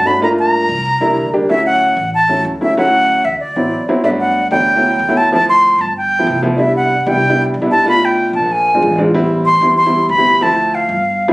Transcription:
Already playing: G2
0.06 A3 C#4 D4 F#4 B5
0.22 A3 A#3 D4 F4 A#5
0.39 A#5
0.69 C2
1.00 C2 G3 A#3 D4 E4
1.16 D2
1.33 G3 A#3 D4 G4
1.49 F#3 A3 C#4 E4 E5
1.66 F#5
1.97 A1
2.14 A5
2.29 F#3 A3 C#4 E4
2.44 D2
2.61 F#3 A3 C#4 E4 E5
2.77 F#3 A3 C#4 E4 F#5
3.24 D2 E5
3.40 D5
3.56 A1 F#3 B3 C4 E4
3.89 F#3 B3 C4 E4
4.04 G1 F#3 A3 B3 D4 E5
4.20 F#5
4.51 D2 F#3 A3 B3 D4 G5
4.76 F#3 A3 B3 E4
4.99 D2
5.08 F#3 A3 B3 E4
5.17 A5
5.32 F3 A3 C4 E4 A5
5.49 C6
5.78 G1 A5
5.97 G5
6.19 F3 A3 B3 E4
6.27 C2
6.43 F3 A3 B3 E4
6.56 G3 B3 D4 E4 D5
6.60 E5
6.76 F#5
7.01 F#5
7.06 C2 G3 B3 D4 E4 G5
7.30 G3 B3 D4 E4
7.54 B1
7.62 G3 B3 D4 E4
7.71 A5
7.86 A3 B3 D4 F4 B5
8.05 G5
8.33 A#1 A5
8.52 G#5
8.74 G#3 C4 D4 F4
8.82 A1
8.98 G#3 C4 D4 F4
9.14 G3 B3 C4 E4
9.46 C6
9.61 E2 G3 B3 C4 E4
9.77 C6
9.86 G3 B3 C4 E4
10.09 D2 B5
10.18 G3 B3 C4 E4
10.41 F3 A3 C4 E4 A5
10.75 F5
10.89 G1
11.28 F3 A3 B3 E4

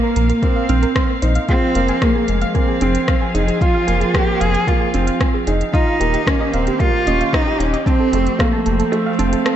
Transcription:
Already playing: A#2 A#3 A#4 F5
0.03 A#4
0.16 A#1 A#4, closed hi-hat
0.30 A#4, closed hi-hat
0.42 A#3 C4, kick, closed hi-hat
0.56 F5
0.69 A#1 C4 F6, closed hi-hat
0.83 A#4, closed hi-hat
0.96 C6, kick, cross-stick, closed hi-hat
1.22 A#1 D#4 C5, closed hi-hat
1.35 F5, closed hi-hat
1.48 F3 C4 F4 G#4, kick, closed hi-hat
1.66 C4
1.75 F1 A#3 F5, closed hi-hat
1.88 G#5, closed hi-hat
2.02 A#3 G#4, kick, cross-stick, closed hi-hat
2.15 G#4
2.28 F1 G#3, closed hi-hat
2.39 G#4 F5, closed hi-hat
2.55 A#3 C4 G#5, kick, closed hi-hat
2.68 G#4
2.81 F1 C4 G#4, closed hi-hat
2.95 closed hi-hat
3.08 F5, kick, cross-stick, closed hi-hat
3.21 G#5
3.34 F1 D#4 G#4, closed hi-hat
3.48 G#4, closed hi-hat
3.61 F4, kick, closed hi-hat
3.74 F5
3.87 F1 A#3 G#5, closed hi-hat
4.00 G#4, closed hi-hat
4.14 A#3 G4 G#4, kick, cross-stick, closed hi-hat
4.40 F1 G#4 F5, closed hi-hat
4.54 G#5, closed hi-hat
4.67 A#3 F4 G#4, kick, closed hi-hat
4.81 G#4
4.94 F1 C4, closed hi-hat
5.07 F5, closed hi-hat
5.20 G#5, kick, cross-stick, closed hi-hat
5.34 G#4
5.47 F1 D#4 G#4, closed hi-hat
5.61 closed hi-hat
5.73 D#3 D#4 F4 D#5, kick, closed hi-hat
5.87 F5
6.00 D#1 A#3 G4, closed hi-hat
6.14 A#3 G4, closed hi-hat
6.27 A#3 C#4 G4, kick, cross-stick, closed hi-hat
6.40 D#5
6.54 D#1 C4 F5, closed hi-hat
6.67 G4, closed hi-hat
6.79 A#3 F4 G4, kick, closed hi-hat
7.07 D#1 C#4 D#5, closed hi-hat
7.21 F5, closed hi-hat
7.33 D#4 G4, kick, cross-stick, closed hi-hat
7.47 G4
7.59 D#1 C#4 D#4, closed hi-hat
7.73 D#5, closed hi-hat
7.86 F3 C4 A5, kick, closed hi-hat
8.00 A4
8.13 F1 A3 C4 A4, closed hi-hat
8.27 closed hi-hat
8.39 A3 A#3 F5, kick, cross-stick, closed hi-hat
8.53 A5
8.66 F1 A4, closed hi-hat
8.80 A4 F5, closed hi-hat
8.92 A3, closed hi-hat
9.06 F5
9.19 F1 C4 A5, closed hi-hat
9.33 A4, closed hi-hat
9.46 A4, cross-stick, closed hi-hat

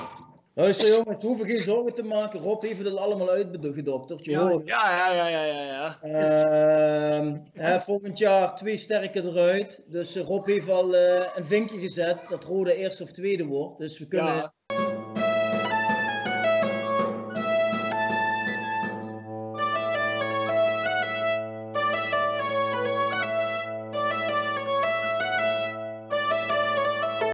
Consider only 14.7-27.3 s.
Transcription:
Already playing: D5 E5 F#5 A5
14.78 A2, riq
15.16 E5 E6, riq
15.34 F#5
15.53 E5 E6, riq
15.65 B5
15.70 A5 A6
15.89 A5 A6, riq
16.08 G#5 G#6
16.25 F#5 F#6, riq
16.43 E5 E6
16.62 C#5 C#6, riq
16.82 D6
16.99 riq
17.29 F#6
17.36 E5 E6, riq
17.54 F#5
17.72 E5 E6, riq
17.91 A5 A6
18.09 A5 A6, riq
18.28 riq
18.46 B6, riq
18.55 A6
18.63 G#6, riq
18.73 A6
18.83 riq
19.02 riq
19.19 A2
19.54 D5 D6
19.59 D5
19.73 E5
19.91 D5 D6
20.20 C#5 C#6
20.28 C#5 C#6
20.47 E5 E6
20.59 F#5
20.65 E5 E6
20.83 F#5 F#6
21.01 E5 E6
21.75 D5 D6
21.93 E5 E6
22.10 D5 D6
22.39 C#5 C#6
22.47 C#5 C#6
22.71 B4 B5
22.84 C#5 C#6
23.10 F#5 F#6
23.19 E5 E6
23.38 E5
23.57 A2
23.93 D5 D6
24.11 E5 E6
24.29 D5 D6
24.56 C#5 C#6
24.65 C#5 C#6
24.83 E5 E6
25.02 E5 E6 F#6
25.20 F#5 F#6
25.38 E5 E6
26.10 D5 D6
26.29 E5
26.47 D5 D6
26.75 C#5 C#6
26.83 D5 D6
27.01 E5 E6
27.20 A4 A5

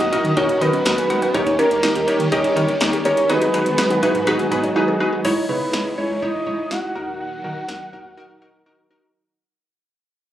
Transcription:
Already playing: A#2 D#3 F#3 C#4 F#4 D#5
0.00 D#2 F#4, closed hi-hat
0.12 D#4 E4 F#4 A#4 D#5, kick, closed hi-hat
0.25 D#3, closed hi-hat
0.37 D#2 D#4 F#4 A#4 C#5 D#5, kick, closed hi-hat
0.49 D#4, closed hi-hat
0.61 D#3 B3 D#4 F#4 A#4 B4 D#5, kick, closed hi-hat
0.73 C#4, closed hi-hat
0.86 D#2 D#4 F#4 A#4 F#5, snare, closed hi-hat
0.98 G#4, closed hi-hat
1.10 C#2 D#4 F#4 A#4 F#5, closed hi-hat
1.22 F#4, closed hi-hat
1.34 D#2 G3 A#3 C#4 D#4 G4 A#4 C#5, kick, closed hi-hat
1.47 D#2 D#4, closed hi-hat
1.59 C#4 D#4 G4 A#4 C#5, closed hi-hat
1.71 D#2, closed hi-hat
1.83 D#4 G4 A#4 D#5, snare, closed hi-hat
1.95 D#2 G4, closed hi-hat
2.08 D#4 G4 A#4 C#5, closed hi-hat
2.20 D#3, closed hi-hat
2.32 D#2 D#4 G4 A#4 C#5 D#5, kick, closed hi-hat
2.44 D#4, closed hi-hat
2.56 D#3 B3 D#4 G4 A#4 C#5, kick, closed hi-hat
2.68 C#4, closed hi-hat
2.81 D#2 D#4 G4 A#4 C#5, snare, closed hi-hat
2.93 G4, closed hi-hat
3.05 G1 D#4 G4 A#4 C#5, closed hi-hat
3.17 D#4, closed hi-hat
3.29 G#1 F#3 G#3 B3 D#4 F#4 G#4 B4, closed hi-hat
3.42 G#1 D#4, closed hi-hat
3.54 C#4 D#4 F#4 G#4 B4, closed hi-hat
3.66 G#1, closed hi-hat
3.78 D#4 F#4 G#4 B4, snare, closed hi-hat
3.90 G#1 F#4, closed hi-hat
4.03 D#4 E4 F#4 G#4 B4, kick, closed hi-hat
4.15 G#2, closed hi-hat
4.27 G#1 D#4 F#4 G#4 B4, kick, closed hi-hat
4.39 D#4, closed hi-hat
4.51 G#2 B3 D#4 F#4 G#4 B4, kick, closed hi-hat
4.64 C#4, closed hi-hat
4.76 D#4 F#4 G#4 B4
4.88 G#4
5.00 D#4 F#4 G#4 B4
5.13 F#4
5.25 C#2 C#3 E3 G#3 D#4 E4 C#5, kick, crash
5.49 C#3 D#4 E4 B4 C#5
5.73 C#2 D#4 E4 C#5, snare
5.98 C#2 D#4 E4 C#5
6.10 C#2
6.22 C#2 D#4 E4 C#5 D#5, kick
6.46 C#2 D#4 E4 C#5, kick
6.71 C#2 D#4 E4 F#4 F#5, snare
6.95 D#2 A#2 D#3 F#3 D#4 F#4 A#4
7.20 F#5
7.44 D#3 D#4 F#4 A#4
7.68 D#2 D#4 F#4 A#4, snare
7.93 D#2 D#4 F#4 A#4, kick
8.05 D#2
8.17 D#4 F#4 A#4
8.42 D#4 F#4 A#4
8.66 D#4 F#4 A#4
8.91 D#4 F#4 A#4

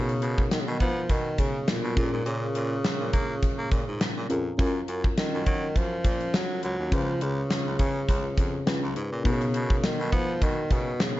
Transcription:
Already playing: B2 C#3 B3 D#4 F#4 A#4
0.09 closed hi-hat
0.22 B2, closed hi-hat
0.38 kick
0.51 D#3, snare, closed hi-hat
0.60 C#3
0.67 B2 D#3
0.80 F3 B3, kick, closed hi-hat
1.09 B2 D#3, kick, closed hi-hat
1.38 C#3, kick, closed hi-hat
1.68 A#2, snare, closed hi-hat
1.84 B2
1.96 A#2 C#4 F4 G#4 A4, kick, closed hi-hat
2.05 A#4
2.13 G#2
2.26 A#2 C#3, closed hi-hat
2.55 A#2, closed hi-hat
2.84 snare, closed hi-hat
3.00 A#2
3.13 A#3, kick, closed hi-hat
3.43 kick, closed hi-hat
3.59 A#3
3.71 A#2, kick, closed hi-hat
3.88 G#2
4.01 snare, closed hi-hat
4.17 A#2
4.29 F2 C#4 F4 G#4 A#4, closed hi-hat
4.58 F#2 C#4 F4 A#4, kick, closed hi-hat
4.88 F#2, closed hi-hat
5.04 kick
5.18 D#3, snare, closed hi-hat
5.34 F#2
5.46 F#3, kick, closed hi-hat
5.76 F#2 F3, kick, closed hi-hat
6.04 A#2, kick, closed hi-hat
6.21 closed hi-hat
6.34 F#3, snare, closed hi-hat
6.63 C#2 F#3, closed hi-hat
6.79 D#2
6.91 C#2 C#3 F3 C#4 F4 G#4 B4, kick, closed hi-hat
7.21 C#2 C#3, closed hi-hat
7.50 snare, closed hi-hat
7.66 C#2
7.79 C#3, kick, closed hi-hat
8.09 C#2, kick, closed hi-hat
8.37 F2, kick, closed hi-hat
8.66 C#4 F4 G#4 B4, snare, closed hi-hat
8.83 C#2
8.96 G#2, closed hi-hat
9.12 A#2
9.24 B2 C#3 B3 D#4 F#4 A#4, kick, closed hi-hat
9.41 closed hi-hat
9.54 B2, closed hi-hat
9.70 kick
9.84 D#3, snare, closed hi-hat
10.00 B2
10.12 F3 B3, kick, closed hi-hat
10.42 B2 D#3, kick, closed hi-hat
10.70 B2 C#3, kick, closed hi-hat
11.00 C#3, snare, closed hi-hat
11.16 B2

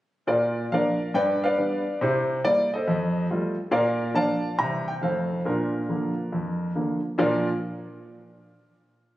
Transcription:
0.27 A#2 F4 A#4 D5
0.72 F3 A#3 D4 A#4 D5 F5
1.14 G2 B4 D5 G5
1.44 B4 D5 F5
1.58 G3 B3 D4
2.01 C3 E4 G4 C5
2.44 G3 A#3 E4 D5
2.74 A4 C5 D#5
2.88 F2
3.31 G3 A3 F4
3.71 A#2 A#4 D5 F5
4.14 F3 A#3 D4 D5 F5 A5
4.58 C3 E3 G3 C4 E5 G5 A#5
4.88 G5
5.02 F2 D#3 A3 C4 A4 C5 F5
5.45 A#2 D4 F4 A#4
5.89 D3 F3 A#3
6.33 F2
6.75 D3 F3 A#3
7.18 A#2 F3 D4 F4 A#4 D5

